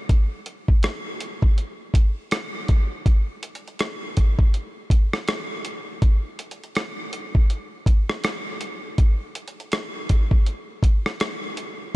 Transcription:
0.09 kick loud
0.09 closed hi-hat medium
0.46 closed hi-hat medium
0.68 kick medium
0.83 cross-stick loud
0.83 closed hi-hat medium
1.20 closed hi-hat medium
1.42 kick medium
1.58 closed hi-hat medium
1.94 kick medium
1.94 closed hi-hat medium
2.31 cross-stick loud
2.31 closed hi-hat medium
2.68 kick medium
2.68 closed hi-hat medium
3.06 kick loud
3.06 closed hi-hat medium
3.43 closed hi-hat medium
3.55 closed hi-hat medium
3.68 closed hi-hat soft
3.79 cross-stick loud
3.79 closed hi-hat medium
4.17 kick medium
4.17 closed hi-hat medium
4.39 kick medium
4.54 closed hi-hat medium
4.90 kick medium
4.90 closed hi-hat medium
5.13 cross-stick loud
5.28 cross-stick loud
5.28 closed hi-hat medium
5.65 closed hi-hat medium
6.02 kick loud
6.02 closed hi-hat medium
6.39 closed hi-hat medium
6.51 closed hi-hat medium
6.64 closed hi-hat soft
6.75 cross-stick loud
6.75 closed hi-hat medium
7.13 closed hi-hat medium
7.35 kick medium
7.50 closed hi-hat medium
7.86 kick loud
7.86 closed hi-hat medium
8.09 cross-stick medium
8.24 cross-stick loud
8.24 closed hi-hat medium
8.61 closed hi-hat medium
8.98 kick loud
8.98 closed hi-hat medium
9.35 closed hi-hat medium
9.48 closed hi-hat medium
9.60 closed hi-hat soft
9.72 cross-stick loud
9.72 closed hi-hat medium
10.09 kick medium
10.09 closed hi-hat medium
10.31 kick medium
10.46 closed hi-hat medium
10.83 kick medium
10.83 closed hi-hat medium
11.06 cross-stick medium
11.20 cross-stick loud
11.20 closed hi-hat medium
11.57 closed hi-hat medium

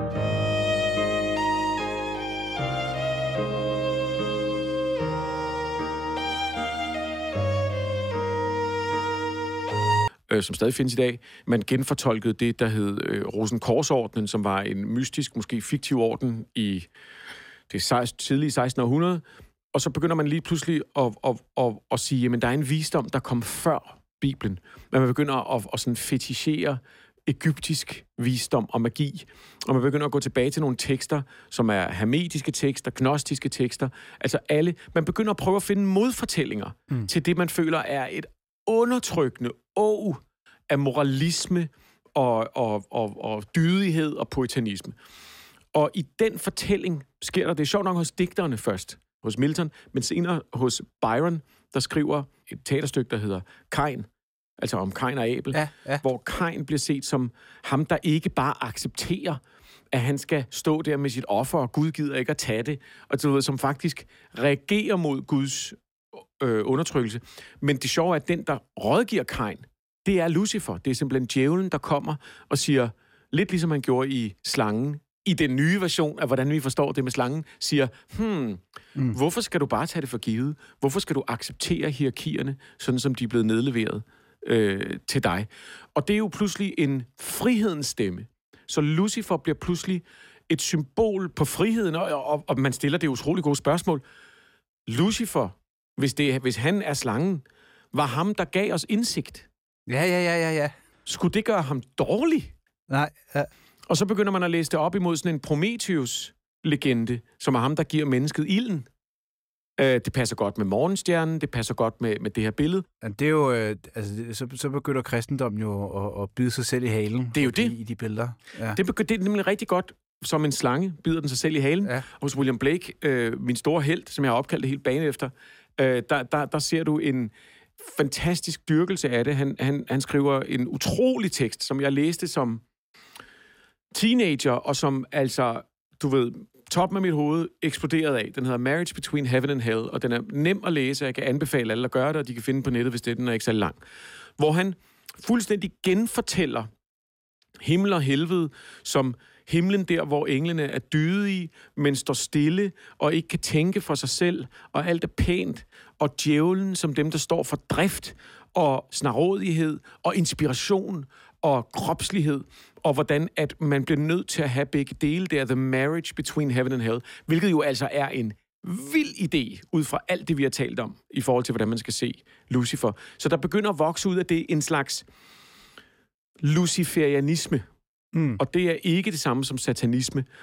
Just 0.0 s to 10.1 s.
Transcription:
0.00 0.15 D#2 medium
0.00 0.17 A#2 medium
0.00 0.17 G3 soft
0.00 0.96 D#4 soft
0.00 0.16 A#4 soft
0.00 3.60 D#5 soft
0.00 0.16 G5 medium
0.00 0.16 A#5 medium
0.13 2.61 G#1 soft
0.13 1.38 D#5 medium
0.96 1.78 G#3 soft
0.96 1.77 D#4 soft
0.96 1.78 C5 soft
1.37 1.79 A#5 medium
1.77 3.36 G#3 soft
1.77 3.37 D#4 soft
1.77 3.37 C5 soft
1.77 2.17 G#5 medium
2.17 2.58 G5 medium
2.57 5.04 C2 soft
2.57 2.96 F5 medium
2.96 3.37 D#5 medium
3.35 4.18 G#3 soft
3.35 4.17 D#4 soft
3.35 5.00 C5 medium
3.35 4.18 C5 soft
4.19 5.03 G#3 soft
4.19 5.78 D#4 soft
4.19 5.03 C5 soft
4.99 7.38 D#2 soft
4.99 6.18 A#4 medium
5.78 6.55 A#3 soft
5.78 6.55 D#4 soft
5.78 6.56 G4 soft
6.17 6.56 G5 medium
6.56 8.12 A#3 soft
6.56 8.12 D#4 soft
6.56 9.74 G4 soft
6.56 6.96 F5 medium
6.95 7.34 D#5 medium
7.32 9.74 G2 medium
7.32 7.71 C#5 medium
7.72 8.12 C5 medium
8.11 8.90 A#3 soft
8.11 8.92 D#4 soft
8.11 9.72 A#4 medium
8.11 8.91 A#4 soft
8.91 9.74 A#3 soft
8.91 10.08 D#4 soft
8.91 9.75 A#4 soft
9.70 10.08 G#2 soft
9.70 10.08 A#5 medium

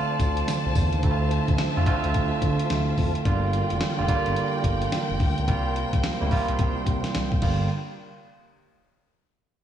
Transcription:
0.00 1.03 D3 medium
0.00 1.03 A3 medium
0.00 1.04 C4 medium
0.00 1.11 F4 loud
0.00 7.38 F4 medium
0.00 3.21 C5 medium
0.00 1.01 D5 medium
0.00 3.21 A5 medium
0.20 0.42 D2 loud
0.20 kick medium
0.20 closed hi-hat medium
0.20 tambourine medium
0.37 closed hi-hat medium
0.48 snare loud
0.48 closed hi-hat medium
0.48 tambourine medium
0.66 0.74 C2 medium
0.75 0.90 E2 medium
0.75 kick loud
0.75 open hi-hat medium
0.75 tambourine medium
0.93 1.02 D#2 loud
0.93 closed hi-hat soft
1.03 1.40 D2 loud
1.03 1.52 D3 medium
1.03 1.52 A3 medium
1.03 1.52 C4 medium
1.03 1.12 E4 medium
1.03 3.23 E5 medium
1.03 kick loud
1.03 closed hi-hat medium
1.11 1.55 F4 loud
1.31 closed hi-hat medium
1.48 1.57 D2 medium
1.48 kick loud
1.48 closed hi-hat medium
1.58 snare loud
1.58 closed hi-hat medium
1.76 1.85 F2 loud
1.76 1.83 D3 medium
1.76 1.83 A3 medium
1.76 1.83 C4 medium
1.76 1.83 F4 medium
1.86 2.62 D3 loud
1.86 2.63 A3 medium
1.86 2.63 C4 medium
1.86 2.63 F4 loud
1.86 kick loud
1.86 closed hi-hat medium
2.04 2.13 D2 loud
2.04 closed hi-hat medium
2.14 2.29 D2 medium
2.14 kick medium
2.14 closed hi-hat medium
2.42 2.56 D3 loud
2.42 kick medium
2.42 closed hi-hat medium
2.59 closed hi-hat medium
2.70 2.93 D2 medium
2.70 snare loud
2.70 closed hi-hat medium
2.98 3.12 F2 loud
2.98 kick medium
2.98 open hi-hat medium
3.15 closed hi-hat soft
3.25 3.62 G1 loud
3.25 3.74 D3 medium
3.25 3.74 G3 medium
3.25 3.74 A#3 medium
3.25 3.74 F4 loud
3.25 7.38 A#4 medium
3.25 5.45 D5 medium
3.25 7.38 G5 medium
3.25 kick loud
3.25 closed hi-hat medium
3.53 closed hi-hat medium
3.70 3.79 F1 medium
3.70 closed hi-hat medium
3.81 snare loud
3.81 closed hi-hat medium
3.98 4.07 F1 medium
3.98 4.05 D3 medium
3.98 4.05 G3 medium
3.98 4.05 A#3 medium
3.98 4.05 F4 medium
4.08 4.84 D3 medium
4.08 4.85 G3 medium
4.08 4.85 A#3 medium
4.08 4.85 F4 loud
4.08 kick loud
4.08 closed hi-hat medium
4.26 4.35 G1 medium
4.26 closed hi-hat soft
4.36 closed hi-hat medium
4.64 4.87 G1 loud
4.64 kick medium
4.64 closed hi-hat medium
4.82 closed hi-hat medium
4.92 snare loud
4.92 closed hi-hat medium
5.10 5.18 F1 medium
5.20 5.34 D2 medium
5.20 kick loud
5.20 open hi-hat medium
5.38 5.47 C#2 medium
5.38 closed hi-hat medium
5.47 5.85 C2 loud
5.47 5.96 C3 loud
5.47 5.96 G3 medium
5.47 5.96 A#3 medium
5.47 5.97 F4 loud
5.47 7.40 C5 medium
5.47 kick loud
5.47 closed hi-hat medium
5.76 closed hi-hat medium
5.93 6.02 C2 medium
5.93 kick medium
5.93 closed hi-hat medium
6.04 snare loud
6.04 closed hi-hat medium
6.20 6.30 D2 loud
6.20 6.27 C3 medium
6.20 6.28 G3 medium
6.20 6.28 A#3 medium
6.20 6.28 E4 medium
6.31 7.07 C3 loud
6.31 7.07 G3 medium
6.31 7.08 A#3 medium
6.31 7.08 F4 loud
6.31 kick loud
6.31 open hi-hat medium
6.48 6.57 C2 loud
6.48 closed hi-hat soft
6.59 6.73 C2 loud
6.59 kick loud
6.59 closed hi-hat medium
6.86 7.01 C3 loud
6.86 kick medium
6.86 closed hi-hat medium
7.04 snare medium
7.04 closed hi-hat medium
7.15 7.37 C2 medium
7.15 snare loud
7.15 closed hi-hat medium
7.32 kick medium
7.42 7.68 G1 loud
7.42 7.68 D3 medium
7.42 7.68 G3 medium
7.42 7.68 A#3 medium
7.42 7.68 F4 medium
7.42 7.68 A#4 medium
7.42 7.68 G5 medium
7.42 kick loud
7.42 crash medium

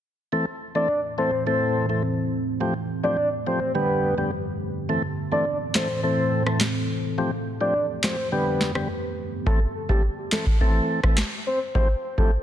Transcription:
0.32 2.59 A2 medium
0.32 0.45 E3 medium
0.32 2.59 E3 medium
0.32 0.45 A3 medium
0.32 2.59 C4 medium
0.32 0.46 C4 medium
0.32 2.59 A4 medium
0.32 0.46 A4 loud
0.75 0.88 E3 medium
0.75 0.88 A3 medium
0.75 0.88 C4 medium
0.75 0.88 A4 medium
0.75 1.01 D5 medium
1.18 1.31 E3 medium
1.18 1.31 A3 medium
1.18 1.31 C4 medium
1.18 1.31 A4 medium
1.18 1.44 C5 medium
1.47 1.86 E3 medium
1.47 1.86 A3 medium
1.47 1.86 C4 medium
1.47 1.86 A4 loud
1.47 1.87 C5 loud
1.89 2.02 E3 medium
1.89 2.03 A3 medium
1.89 2.03 C4 medium
1.89 2.03 A4 medium
2.60 3.74 F2 medium
2.60 2.74 F3 medium
2.60 3.74 F3 medium
2.60 2.74 A3 medium
2.60 3.74 A3 medium
2.60 2.74 C4 medium
2.60 4.87 G4 medium
2.60 2.74 G4 medium
3.04 3.17 F3 medium
3.04 3.17 A3 medium
3.04 3.17 C4 medium
3.04 3.17 G4 medium
3.04 3.29 D5 medium
3.47 3.60 F3 medium
3.47 3.60 A3 medium
3.47 3.60 C4 medium
3.47 3.60 G4 medium
3.47 3.72 C5 medium
3.75 4.88 G2 medium
3.75 4.14 D3 medium
3.75 4.88 D3 medium
3.75 4.15 G3 medium
3.75 4.88 B3 medium
3.75 4.15 B3 medium
3.75 4.15 G4 loud
3.75 4.15 B4 loud
4.18 4.31 D3 medium
4.18 4.31 G3 medium
4.18 4.31 B3 medium
4.18 4.31 G4 medium
4.89 7.16 A2 medium
4.89 5.02 E3 medium
4.89 7.16 E3 medium
4.89 5.02 A3 medium
4.89 7.16 C4 medium
4.89 5.03 C4 medium
4.89 7.16 A4 medium
4.89 5.03 A4 loud
5.32 5.45 E3 medium
5.32 5.45 A3 medium
5.32 5.45 C4 medium
5.32 5.45 A4 medium
5.32 5.58 D5 medium
5.75 5.88 E3 medium
5.75 5.88 A3 medium
5.75 5.88 C4 medium
5.75 5.88 A4 medium
5.75 6.01 C5 medium
5.75 snare loud
5.75 clap loud
6.03 6.43 E3 medium
6.03 6.43 A3 medium
6.03 6.43 C4 medium
6.03 6.43 A4 loud
6.03 6.44 C5 loud
6.46 6.60 E3 medium
6.46 6.60 A3 medium
6.46 6.60 C4 medium
6.46 6.60 A4 medium
6.46 cross-stick medium
6.60 snare loud
6.60 clap medium
7.18 8.31 F2 medium
7.18 7.31 F3 medium
7.18 8.31 F3 medium
7.18 7.31 A3 medium
7.18 8.31 A3 medium
7.18 7.31 C4 medium
7.18 8.31 G4 medium
7.18 7.31 G4 loud
7.61 7.74 F3 medium
7.61 7.74 A3 medium
7.61 7.74 C4 medium
7.61 7.74 G4 medium
7.61 7.86 D5 medium
8.03 8.17 F3 medium
8.03 8.17 A3 medium
8.03 8.17 C4 medium
8.03 8.17 G4 medium
8.03 8.29 C5 medium
8.03 snare loud
8.03 clap medium
8.32 9.46 G2 medium
8.32 8.72 D3 medium
8.32 9.46 D3 medium
8.32 8.72 G3 medium
8.32 8.72 B3 medium
8.32 9.46 B3 medium
8.32 8.72 G4 loud
8.32 9.46 G4 medium
8.32 8.73 B4 loud
8.61 snare medium
8.75 8.88 D3 medium
8.75 8.88 G3 medium
8.75 8.88 B3 medium
8.75 8.88 G4 medium
8.75 cross-stick medium
9.46 9.60 E3 medium
9.46 9.60 A3 medium
9.46 9.60 C4 medium
9.46 9.59 A4 medium
9.46 9.60 A4 medium
9.46 kick loud
9.89 10.02 E3 medium
9.89 10.03 A3 medium
9.89 10.03 C4 medium
9.89 10.02 G4 medium
9.89 10.03 A4 medium
9.89 kick medium
10.32 10.45 E3 medium
10.32 10.45 A3 medium
10.32 10.45 C4 medium
10.32 10.45 A4 medium
10.32 10.46 A4 medium
10.32 snare loud
10.32 clap loud
10.47 kick medium
10.61 11.00 E3 medium
10.61 11.00 A3 medium
10.61 11.00 C4 medium
10.61 11.00 A4 loud
10.61 kick medium
11.04 11.17 E3 medium
11.04 11.17 A3 medium
11.04 11.17 C4 medium
11.04 11.17 A4 medium
11.04 kick medium
11.04 cross-stick medium
11.17 snare loud
11.17 clap medium
11.47 11.59 C5 medium
11.75 11.88 F3 medium
11.75 11.88 A3 medium
11.75 11.88 C4 medium
11.75 11.88 G4 medium
11.75 11.88 C5 loud
11.75 kick loud
12.18 12.31 F3 medium
12.18 12.31 A3 medium
12.18 12.31 C4 medium
12.18 12.31 G4 medium
12.18 12.31 A4 medium
12.18 kick medium

